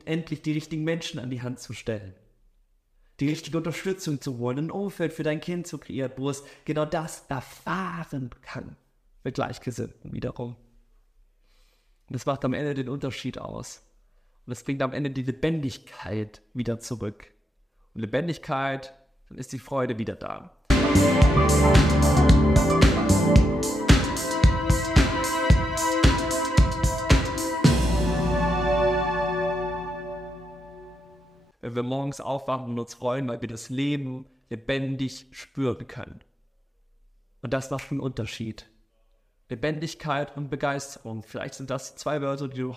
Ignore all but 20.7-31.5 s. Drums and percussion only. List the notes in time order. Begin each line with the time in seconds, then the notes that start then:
20.95 open hi-hat
21.22 kick, closed hi-hat
21.49 open hi-hat
21.75 kick, snare, closed hi-hat
21.90 closed hi-hat
22.02 open hi-hat
22.17 closed hi-hat
22.29 kick, closed hi-hat
22.56 kick, open hi-hat
22.70 closed hi-hat
22.82 kick, snare, closed hi-hat
23.09 open hi-hat
23.36 kick, closed hi-hat
23.63 open hi-hat
23.89 kick, snare, closed hi-hat
24.04 closed hi-hat
24.17 open hi-hat
24.31 closed hi-hat
24.44 kick, closed hi-hat
24.70 kick, open hi-hat
24.85 closed hi-hat
24.96 kick, snare, closed hi-hat
25.24 open hi-hat
25.50 kick, closed hi-hat
25.77 open hi-hat
25.92 closed hi-hat
26.04 kick, snare, closed hi-hat
26.18 closed hi-hat
26.31 open hi-hat
26.45 closed hi-hat
26.57 kick, closed hi-hat
26.72 closed hi-hat
26.83 kick, open hi-hat
26.98 closed hi-hat
27.10 kick, snare, closed hi-hat
27.25 closed hi-hat
27.38 open hi-hat
27.64 snare, open hi-hat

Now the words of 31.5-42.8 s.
wenn wir morgens aufwachen und uns freuen, weil wir das Leben lebendig spüren können. Und das macht einen Unterschied. Lebendigkeit und Begeisterung. Vielleicht sind das zwei Wörter, die du